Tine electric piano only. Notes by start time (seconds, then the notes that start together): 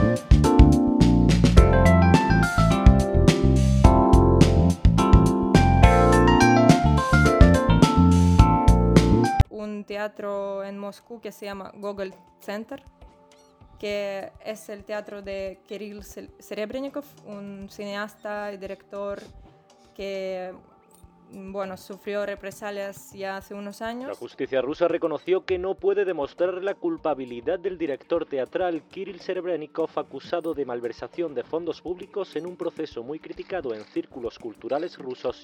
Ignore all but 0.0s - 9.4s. Already playing: A#3 C4 D4 F4 C5 D5
0.44 A#3 C4 D4 F4 A4
1.57 G3 C4 E4 F4 A4
1.73 C5
1.85 E5
2.02 G5
2.15 A5
2.30 G5
2.43 F5
2.58 E5
2.70 G3 C4 E4 F4 G4 D5
3.84 G3 C4 E4 F4 A4
4.98 G3 C4 E4 F4 A4
5.55 G5
5.82 A#3 C4 D4 F4 A4
6.13 A5
6.28 A#5
6.41 G5
6.57 E5
6.70 F5
6.86 A4
6.98 C5
7.13 F5
7.25 A#3 C4 D4 F4 A4 E5
7.42 D5
7.55 C5
7.70 A#4
7.83 A4
8.38 A#3 C4 D4 F4 A4
9.24 G5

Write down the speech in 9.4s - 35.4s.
un teatro en Moscú que se llama Google Center, que es el teatro de Kirill Serebrennikov, un cineasta y director que bueno, sufrió represalias ya hace unos años. La justicia rusa reconoció que no puede demostrar la culpabilidad del director teatral Kirill Serebrennikov acusado de malversación de fondos públicos en un proceso muy criticado en círculos culturales rusos